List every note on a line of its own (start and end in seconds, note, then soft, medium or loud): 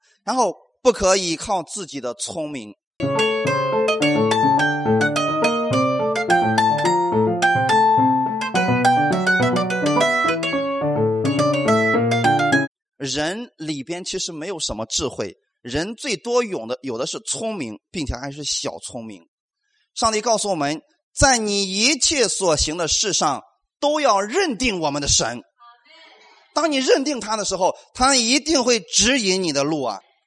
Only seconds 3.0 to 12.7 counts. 3.00 3.14 C#3 medium
3.00 3.14 C#4 medium
3.00 3.18 C#5 loud
3.00 3.14 C#5 medium
3.15 3.39 A3 medium
3.15 3.39 A4 medium
3.15 3.46 C#5 medium
3.15 3.39 A5 medium
3.45 3.68 C#3 medium
3.45 3.68 C#4 medium
3.45 3.88 C5 medium
3.45 3.68 C#5 medium
3.72 3.96 A3 medium
3.72 3.96 A4 medium
3.72 3.96 A5 medium
3.88 3.93 D#5 medium
4.00 4.12 D3 medium
4.00 4.12 D4 medium
4.00 4.31 C#5 loud
4.00 4.13 D5 medium
4.15 4.38 A2 medium
4.15 4.38 A3 medium
4.15 4.39 A4 medium
4.31 4.57 A5 loud
4.43 4.55 C#3 medium
4.43 4.55 C#4 medium
4.43 4.55 C#5 medium
4.57 4.81 D3 medium
4.57 4.81 D4 medium
4.57 4.81 D5 medium
4.57 5.00 G5 medium
4.85 4.97 A2 medium
4.85 4.97 A3 medium
4.85 4.97 A4 loud
4.99 5.23 D3 medium
4.99 5.23 D4 medium
4.99 5.23 D5 medium
4.99 5.06 F#5 medium
5.16 5.42 D#5 loud
5.28 5.40 D#3 medium
5.28 5.40 D#4 medium
5.28 5.40 D#5 medium
5.42 5.65 A#3 medium
5.42 5.66 A#4 medium
5.42 5.72 D#5 medium
5.42 5.66 A#5 medium
5.70 5.94 C3 medium
5.70 5.94 C4 medium
5.70 5.94 C5 medium
5.70 6.12 D5 medium
5.99 6.22 A3 medium
5.99 6.23 A4 medium
5.99 6.23 A5 medium
6.16 6.21 F5 medium
6.28 6.40 F3 medium
6.28 6.40 F4 medium
6.28 6.40 F5 medium
6.28 6.55 G5 loud
6.42 6.65 A2 medium
6.42 6.65 A3 medium
6.42 6.65 A4 medium
6.58 6.77 A5 loud
6.70 6.81 D3 medium
6.70 6.81 D4 medium
6.70 6.82 D5 medium
6.78 6.85 A5 medium
6.84 7.07 F3 medium
6.84 7.07 F4 medium
6.84 7.08 F5 medium
6.84 7.24 A#5 loud
7.12 7.24 A2 medium
7.12 7.24 A3 medium
7.12 7.24 A4 medium
7.26 7.50 F3 medium
7.26 7.50 F4 medium
7.26 7.50 F5 medium
7.42 7.68 G5 loud
7.55 7.67 C3 medium
7.55 7.67 C4 medium
7.55 7.67 C5 medium
7.69 7.92 A3 medium
7.69 7.93 A4 medium
7.69 8.42 A5 loud
7.69 7.93 A5 medium
7.97 8.21 C3 medium
7.97 8.21 C4 medium
7.97 8.21 C5 medium
8.26 8.49 A3 medium
8.26 8.49 A4 medium
8.26 8.50 A5 medium
8.41 8.46 C5 medium
8.54 8.66 F#3 medium
8.54 8.66 F#4 medium
8.54 8.81 B4 loud
8.54 8.66 F#5 medium
8.68 8.91 B2 medium
8.68 8.92 B3 medium
8.68 8.92 B4 medium
8.85 9.10 G5 loud
8.96 9.08 D3 medium
8.96 9.08 D4 medium
8.96 9.09 D5 medium
9.10 9.34 F#3 medium
9.10 9.34 F#4 medium
9.10 9.25 E5 medium
9.10 9.34 F#5 medium
9.27 9.41 F#5 medium
9.39 9.51 B2 medium
9.39 9.51 B3 medium
9.39 9.51 B4 medium
9.39 9.47 E5 medium
9.53 9.76 F#3 medium
9.53 9.76 F#4 medium
9.53 9.61 D5 medium
9.53 9.77 F#5 medium
9.70 9.84 B4 medium
9.82 9.94 D3 medium
9.82 9.94 D4 medium
9.82 9.94 D5 medium
9.86 9.99 D5 loud
9.96 10.19 B3 medium
9.96 10.19 B4 medium
9.96 10.20 B5 medium
10.01 10.27 E5 loud
10.24 10.48 E3 medium
10.24 10.48 E4 medium
10.24 10.33 B4 medium
10.24 10.48 E5 medium
10.43 10.80 C#5 medium
10.53 10.76 C#4 medium
10.53 10.76 C#5 medium
10.53 10.76 C#6 medium
10.81 10.93 D3 medium
10.81 10.93 D4 medium
10.81 10.93 D5 medium
10.95 11.19 A2 medium
10.95 11.19 A3 medium
10.95 11.19 A4 medium
11.24 11.35 C#3 medium
11.24 11.36 C#4 medium
11.24 11.36 D4 medium
11.24 11.38 C#5 medium
11.38 11.61 C#3 medium
11.38 11.61 C#4 medium
11.38 11.61 D4 medium
11.38 11.52 D5 loud
11.53 11.67 C#5 medium
11.65 11.89 A2 medium
11.65 11.89 A3 medium
11.65 11.89 A4 medium
11.65 11.94 E5 medium
11.93 12.17 A#2 medium
11.93 12.18 A#3 loud
11.93 12.18 A#4 medium
12.11 12.24 F5 medium
12.24 12.47 D3 medium
12.24 12.47 D4 medium
12.24 12.47 F4 medium
12.24 12.37 G5 loud
12.39 12.52 F5 medium
12.52 12.68 C#3 medium
12.52 12.68 C#4 medium
12.52 12.68 E4 medium
12.52 12.68 G#5 medium